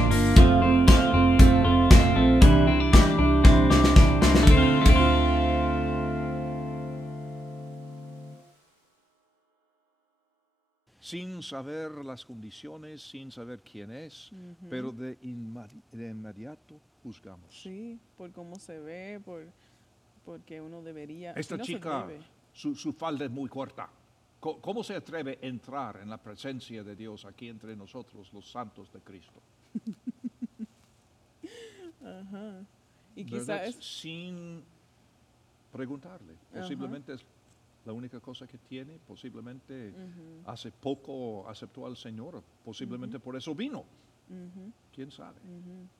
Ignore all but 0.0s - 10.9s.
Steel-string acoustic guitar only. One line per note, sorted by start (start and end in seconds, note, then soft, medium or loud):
0.00 0.10 F3 medium
0.00 0.11 A#3 medium
0.00 0.11 D4 medium
0.10 0.37 A#3 soft
0.10 0.37 D4 soft
0.10 0.36 F4 medium
0.36 0.62 F3 medium
0.36 0.63 A3 medium
0.36 0.62 C4 medium
0.36 0.60 F4 medium
0.62 0.87 A3 soft
0.62 0.88 C4 soft
0.62 0.88 F4 medium
0.87 1.13 F3 medium
0.87 1.14 A3 medium
0.87 1.12 C4 medium
0.87 1.11 F4 medium
1.12 1.38 A3 soft
1.12 1.39 C4 medium
1.12 1.39 F4 medium
1.38 1.64 F3 medium
1.38 1.65 A3 medium
1.38 1.64 C4 medium
1.38 1.62 F4 medium
1.63 1.89 A3 soft
1.63 1.90 C4 soft
1.63 1.90 F4 medium
1.89 2.16 F3 medium
1.89 2.16 A3 medium
1.89 2.15 C4 medium
1.89 2.14 F4 medium
2.15 2.41 A3 soft
2.15 2.42 C4 soft
2.15 2.41 F4 medium
2.40 2.67 C3 medium
2.40 2.67 E3 medium
2.40 2.67 G3 medium
2.40 2.67 D4 medium
2.40 2.65 E4 medium
2.66 2.92 G3 soft
2.66 2.93 D4 soft
2.66 2.93 E4 medium
2.92 3.18 E3 medium
2.92 3.19 G3 medium
2.92 3.18 D4 medium
2.92 3.17 E4 medium
3.18 3.44 G3 soft
3.18 3.45 D4 soft
3.18 3.44 E4 medium
3.44 3.70 C3 medium
3.44 3.71 E3 medium
3.44 3.71 G3 medium
3.44 3.71 D4 medium
3.44 3.68 E4 medium
3.70 3.95 G3 soft
3.70 3.96 D4 soft
3.70 3.96 E4 medium
3.95 4.21 E3 medium
3.95 4.22 G3 medium
3.95 4.22 D4 medium
3.95 4.20 E4 medium
4.21 4.49 G3 soft
4.21 4.48 D4 soft
4.21 4.47 E4 soft
4.42 4.80 D3 medium
4.50 4.88 A3 medium
4.55 4.84 C4 medium
4.61 4.99 F4 medium
4.81 8.31 D3 medium
4.88 8.38 A3 medium
4.94 8.44 C4 medium
5.00 8.50 F4 medium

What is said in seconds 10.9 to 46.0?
Sin saber las condiciones, sin saber quién es, pero de, inmediato juzgamos. Sí, por cómo se ve, por porque uno debería. Esta no chica, su, su falda es muy corta. ¿Cómo se atreve a entrar en la presencia de Dios aquí entre nosotros, los santos de Cristo? Ajá. Y quizás sin preguntarle. Ajá. Posiblemente es la única cosa que tiene, posiblemente hace poco aceptó al Señor, posiblemente por eso vino. ¿Quién sabe?